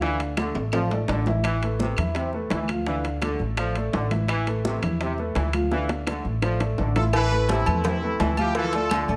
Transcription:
Already playing: D2
0.01 D3 E3 D4 F5, high bongo, high conga
0.20 high bongo, high conga, high timbale
0.37 D3 A3 A4 D5, high bongo, high conga, high timbale, low timbale, claves
0.55 A1, high bongo, high conga, high timbale
0.72 F3 A3 A4 D5, high bongo, high conga, high timbale, claves
0.91 A3 A4 D5, high bongo, high conga, low timbale
1.08 A1 D3, high bongo, low bongo, high conga, low timbale
1.26 E3 E4 E5, high conga, low timbale
1.44 E3, high bongo, high conga, high timbale, claves
1.62 A3 A4 B4, high bongo, high conga, high timbale
1.79 C3 A3 A4 B4, high bongo, high conga, low timbale
1.97 E2 E3 E4 E5, high bongo, high conga, low conga, high timbale, claves
2.15 C3, high bongo, high conga, high timbale
2.33 A3 A4 B4, high bongo, high conga
2.50 D2 E3, high bongo, low bongo, high conga, high timbale, low timbale
2.68 F3 F4 F5, high conga, high timbale, claves
2.87 D3 E3 D4 F5, high bongo, high conga
3.04 high bongo, high conga, high timbale
3.22 D3 A3 A4 D5, high bongo, high conga, high timbale, low timbale, claves
3.39 A1, high bongo, high conga
3.57 F3 A3 A4 D5, high bongo, high conga, high timbale, claves
3.75 A3 A4 D5, high bongo, high conga, high timbale
3.93 A1 D3, high bongo, low bongo, high conga, low timbale
4.11 E3 E4 E5, high conga, high timbale
4.28 E3, high bongo, high conga, high timbale, claves
4.47 A3 A4 B4, high bongo, high conga, high timbale
4.65 C3 A3 A4 B4, high bongo, high conga, low timbale
4.82 E2 E3 E4 E5, high bongo, high conga, low conga, high timbale, claves
5.01 C3, high bongo, high timbale
5.18 A3 A4 B4, high bongo, high conga
5.35 D2 E3, high bongo, low bongo, high conga, high timbale, low timbale
5.53 F3 F4 F5, high conga, high timbale, claves
5.71 D3 E3 D4 F5, high bongo, high conga
5.89 high bongo, high conga, high timbale
6.07 D3 A3 A4 D5, low bongo, high conga, high timbale, low timbale, claves
6.25 A1, high conga
6.42 F3 A3 A4 D5, low bongo, high conga, high timbale, claves
6.60 A3 A4 D5, low bongo, high conga, high timbale
6.78 A1 D3, low bongo, high conga, low timbale
6.96 E3 E4 F4 A4 E5, low bongo, high conga, high timbale
7.13 E3 E4 B4, cowbell, low agogo, claves
7.31 A3 A4 B4, high conga
7.49 C3 C4 E4, cowbell, high conga, low timbale, low agogo
7.66 E2 A3 A4 B4, high conga, low conga, low agogo, claves
7.84 C3 C4 E4, cowbell, high conga, low conga, low agogo
8.03 A3 A4 B4, high conga
8.20 D2 E3, cowbell, high conga, low timbale, low agogo
8.37 F3 E4 F4 G4 F5, high conga, low agogo, claves
8.55 E3 F3 F4 A4 F5, cowbell
8.73 A3 F4 A4 D5, cowbell, high conga, low agogo
8.90 D3, cowbell, high conga, low timbale, low agogo, claves
9.08 A1 A3 A4 D5, high conga, low agogo

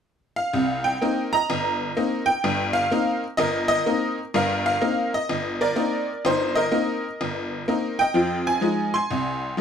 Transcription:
0.36 F5
0.53 C2 C3
0.84 G5
1.02 A#3 C4 D#4
1.33 D#5 A#5
1.50 G1
1.97 A#3 C4 D#4
2.26 G5
2.44 G1 G2
2.73 F5
2.91 A#3 C4 D#4
3.37 G1 A#4 D#5
3.68 D#5
3.86 A#3 C4 D#4
4.34 G1 G2 A#4 F5
4.66 F5
4.81 A#3 C4 D#4
5.14 D#5
5.29 G1
5.61 A#4 D5
5.76 A#3 C4 D#4
6.25 G1 D#4 C5
6.55 A#4 D#5
6.72 A#3 C4 D#4
7.21 G1
7.68 A#3 C4 D#4
7.99 D#5 G5
8.14 F2 F3
8.47 G#5
8.61 F3 G#3 D#4
8.94 G#5 C6
9.10 C2 C3
9.57 F3

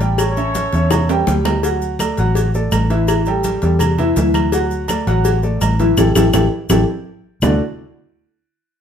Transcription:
Already playing: A1
0.01 G3 G4 G5, cowbell, maracas
0.18 A4 C#5, cowbell, high conga, low agogo, claves, maracas
0.37 C#4 C#5 E5, high conga, low agogo, maracas
0.55 cowbell, high conga, low timbale, low agogo, maracas
0.72 E2 C#4 C#5 E5, cowbell, maracas
0.91 cowbell, high bongo, high conga, low conga, low agogo, claves, maracas
1.09 G3 G4 G5, high conga, high timbale, low agogo, maracas
1.27 D2 G3 G4 G5, cowbell, low bongo, high conga, maracas
1.45 cowbell, low bongo, low timbale, low agogo, claves, maracas
1.63 F#3 F#4 F#5, cowbell, high conga, low agogo, maracas
1.82 high conga, maracas
1.99 A3 A4 D5, cowbell, high conga, low timbale, low agogo, claves, maracas
2.17 A1 F#3 F#4 F#5, cowbell, high conga, maracas
2.35 cowbell, high conga, low agogo, maracas
2.54 A3 A4 D5, high conga, maracas
2.72 A1, cowbell, high conga, low timbale, low agogo, claves, maracas
2.90 E3 E4 E5, cowbell, maracas
3.08 cowbell, high conga, low agogo, claves, maracas
3.25 G3 G4 A4, high conga, low agogo, maracas
3.44 cowbell, high conga, low timbale, low agogo, maracas
3.62 E2 G3 G4 A4, cowbell, maracas
3.79 cowbell, high conga, low conga, low agogo, claves, maracas
3.98 E3 E4 E5, high conga, low conga, low agogo, maracas
4.16 D2 E3 E4 E5, cowbell, high conga, low timbale, maracas
4.34 cowbell, high conga, low agogo, claves, maracas
4.52 F#3 F#4 F#5, cowbell, low agogo, maracas
4.71 high conga, maracas
4.88 A3 A4 D5, cowbell, high conga, low timbale, low agogo, claves, maracas
5.07 A1 F#3 F#4 F#5, cowbell, maracas
5.25 cowbell, high conga, low agogo, maracas
5.43 A3 A4 D5, high conga, maracas
5.61 A1, cowbell, low timbale, low agogo, claves, maracas
5.79 E3 E4 E5, cowbell, high conga, maracas
5.97 A1 E4 G4 A4, cowbell, high conga, high timbale, claves, maracas
6.15 A1 E4 G4 A4, cowbell, high conga, high timbale, claves, maracas
6.33 A1 E4 G4 A4, cowbell, high conga, high timbale, claves, maracas
6.69 A1 E4 G4 A4, cowbell, high conga, high timbale, claves, maracas
7.42 D2 D3 A3 D4 F#4 A4 D5, low bongo, low conga, low timbale, claves, maracas

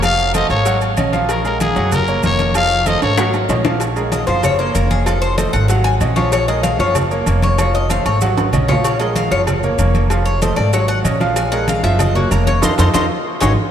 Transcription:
Already playing: F1
0.02 F3 F4 F5, cowbell, high conga, low agogo, maracas
0.19 high conga, maracas
0.34 A3 A4 C5 D#5, cowbell, high conga, low agogo, maracas
0.50 G#1 C#5, low agogo, maracas
0.65 F#3 F#4 F#5, cowbell, high conga, maracas
0.81 high conga, low agogo, maracas
0.97 A#1 C#4 C#5 D#5, cowbell, high conga, low agogo, maracas
1.13 F3 F4 F5, cowbell, high conga, maracas
1.29 A#4, cowbell, high conga, low agogo, maracas
1.44 G#3 G#4 A#4, high conga, low agogo, maracas
1.60 G#4, cowbell, high conga, low agogo, maracas
1.76 F#1 F#3 F#4 F#5, high conga, maracas
1.92 A#4, cowbell, high conga, low conga, low agogo, maracas
2.07 A#3 A#4 C#5, high conga, maracas
2.23 F1 A#3 A#4 C#5, cowbell, high conga, low timbale, low agogo, maracas
2.39 cowbell, high conga, low agogo, maracas
2.55 F3 F4 F5, cowbell, high conga, low agogo, maracas
2.70 high conga, maracas
2.86 A3 A4 C5 D#5, cowbell, high conga, low agogo, maracas
3.02 G#1 C#5, high timbale, low agogo, maracas
3.17 F#3 F#4 F#5, cowbell, high bongo, high conga, low timbale, maracas
3.33 high bongo, high conga, low timbale, low agogo, maracas
3.49 A#1 C#4 C#5 D#5, cowbell, low bongo, high conga, low timbale, low agogo, maracas
3.65 F3 F4 F5, cowbell, low bongo, high conga, low timbale, maracas
3.80 cowbell, high conga, low agogo, maracas
3.96 G#3 G#4 A#4, high conga, low agogo, maracas
4.12 D#5, cowbell, high conga, low agogo, maracas
4.27 F#1 F3 F4 C5 F5, high conga, maracas
4.43 C#5, cowbell, high conga, low conga, low agogo, maracas
4.59 A#3 A#4 C5 C#5, high conga, maracas
4.75 F1 A#3 A#4 C#5, cowbell, high conga, low agogo, maracas
4.90 G#4, cowbell, high conga, low agogo, maracas
5.06 F3 F4 A4 F5, cowbell, high conga, low agogo, maracas
5.22 C5, high conga, maracas
5.38 A3 A4 C5 D#5, cowbell, high conga, low agogo, maracas
5.53 G#1 F#5, low agogo, maracas
5.68 F#3 F#4 F5 F#5, cowbell, high conga, maracas
5.84 G#5, high conga, low agogo, maracas
6.01 A#1 C#4 C#5 D#5, cowbell, high conga, low agogo, maracas
6.16 F3 F4 C#5 F5, cowbell, high conga, maracas
6.32 C#5, cowbell, high conga, low agogo, maracas
6.48 G#3 G#4 A#4 D#5, high conga, low agogo, maracas
6.63 F5, cowbell, high conga, low agogo, maracas
6.79 F#1 F3 F4 C#5 F5, high conga, maracas
6.95 cowbell, high conga, low conga, low agogo, maracas
7.11 A#3 A#4 C#5, high conga, maracas
7.26 F1 A#3 A#4 C#5, cowbell, high conga, low agogo, maracas
7.42 C#5, cowbell, high conga, low agogo, maracas
7.58 F3 F4 C#5 F5, cowbell, high conga, low agogo, maracas
7.74 D#5, high conga, maracas
7.90 A3 A4 C5 F5, cowbell, high conga, low agogo, maracas
8.06 G#1 C#5, low agogo, maracas
8.21 F#3 F#4 F#5, cowbell, high conga, maracas
8.37 high conga, high timbale, low agogo, maracas
8.52 A#1 C#4 C#5 D#5, cowbell, low conga, low agogo, maracas
8.68 F3 F4 C#5 F5, cowbell, low conga, low timbale, maracas
8.84 C#5, cowbell, high conga, low agogo, maracas
8.99 G#3 G#4 A#4 D#5, high conga, low agogo, maracas
9.16 F5, cowbell, high conga, low agogo, maracas
9.31 F#1 F3 F4 C#5 F5, high conga, maracas
9.47 cowbell, high conga, low conga, low agogo, maracas
9.63 A#3 A#4 C#5, high conga, low conga, maracas
9.78 F1 A#3 A#4 C#5, cowbell, high conga, low agogo, maracas
9.94 cowbell, high conga, low agogo, maracas
10.10 F3 F4 F5, cowbell, high conga, low agogo, maracas
10.25 C#5, high conga, maracas
10.42 A3 A4 C5 D#5, cowbell, high conga, low agogo, maracas
10.56 G#1 D5, low agogo, maracas
10.73 F#3 F#4 C#5 F#5, cowbell, high conga, maracas
10.88 F#5, high conga, low agogo, maracas
11.04 A#1 C#4 C#5 D#5, cowbell, high conga, low agogo, maracas
11.20 F3 F4 F5, cowbell, high conga, maracas
11.36 G#5, cowbell, high conga, low agogo, maracas
11.52 G#3 G#4 A#4 F#5, high conga, low agogo, maracas
11.68 F5, cowbell, high conga, low agogo, maracas
11.83 F#1 F3 F4 E5 F5, maracas
11.99 D#5, cowbell, high conga, low conga, low agogo, maracas
12.15 A#3 F#4 A#4 C#5, high conga, low conga, maracas
12.31 F1 A#3 A#4 C#5, cowbell, high conga, low agogo, maracas
12.47 C#5, cowbell, high conga, low agogo, maracas
12.62 F2 D#4 F4 A4 C5 D#5 F5, cowbell, high conga, high timbale, maracas
12.78 F2 D#4 F4 A4 C5 D#5 F5, cowbell, high conga, high timbale, maracas
12.93 F2 D#4 F4 A4 C5 D#5 F5, cowbell, high conga, high timbale, maracas
13.40 G#1 D#4 F#4 G#4 C#5 D#5, cowbell, high conga, high timbale, maracas

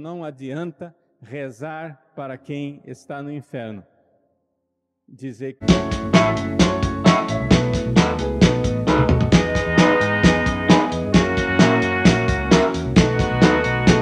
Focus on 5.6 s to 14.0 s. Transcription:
Already playing: F#3 A3 C#4 E4
5.68 F#1 C#4 E4 F#4 A4 C#5, kick, snare, closed hi-hat
5.91 kick, snare, closed hi-hat
6.03 F#1
6.13 A1 C#4 E4 F#4 A4 C#5 E5, snare, closed hi-hat
6.37 F#1, closed hi-hat
6.59 F#2 C#4 E4 F#4 A4 C5, kick, snare, closed hi-hat
6.67 C#5
6.83 F#1, kick, closed hi-hat
7.04 E4 A4 C#5 D#5 F#5, snare, closed hi-hat
7.28 A1 C#5 E5, closed hi-hat
7.40 C2
7.50 B1 F#3 B3 E4 F#4 A4 B4, kick, snare, closed hi-hat
7.74 kick, snare, closed hi-hat
7.85 B1
7.96 D#2 E4 A4 B4 D#5 F#5, snare, closed hi-hat
8.19 C#2 G#4 B4, closed hi-hat
8.41 B1 F#3 B3 D#4 F#4 A4 B4 D#5, kick, snare, closed hi-hat
8.64 A1, kick, closed hi-hat
8.87 C#2 D#4 G#4 A4 B4, snare
8.98 high tom
9.09 B1 F#4 A4, mid tom
9.21 floor tom
9.32 E2 E3 G#3 B3 D#4 G#4 B4, kick, snare, closed hi-hat
9.55 kick, snare, closed hi-hat
9.66 E2
9.76 E3 B3 D#4 G#4 B4, snare, closed hi-hat
9.89 muted fingered electric bass stroke
10.00 G#2, closed hi-hat
10.23 E2 E3 B3 D#4 G#4 B4, kick, snare, closed hi-hat
10.46 F#2, kick, closed hi-hat
10.68 B3 D#4 E4 G#4 A#4 B4, snare, closed hi-hat
10.75 B4
10.92 E2, closed hi-hat
11.04 G2
11.13 F#2 E3 A#3 C#4 E4 F#4 G#4, kick, snare, closed hi-hat
11.20 A#4
11.37 kick, snare, closed hi-hat
11.49 F#2
11.59 A#2 A#3 C#4 E4 F#4 A#4, snare, closed hi-hat
11.82 F#2, closed hi-hat
12.05 A#2 A#3 C#4 E4 F#4 A#4, kick, snare, closed hi-hat
12.28 C#2, kick, closed hi-hat
12.51 A#3 C#4 E4 F#4 A#4, snare, closed hi-hat
12.74 E2, closed hi-hat
12.85 C2
12.96 B1 D#3 A3 B3 D#4 F#4 A4, kick, snare, closed hi-hat
13.19 kick, snare, closed hi-hat
13.31 B1
13.42 D#2 A3 B3 D#4 F#4 A4 B4, snare, closed hi-hat
13.64 B1, closed hi-hat
13.87 B2 A3 B3 D#4 F#4 A4, kick, snare, closed hi-hat

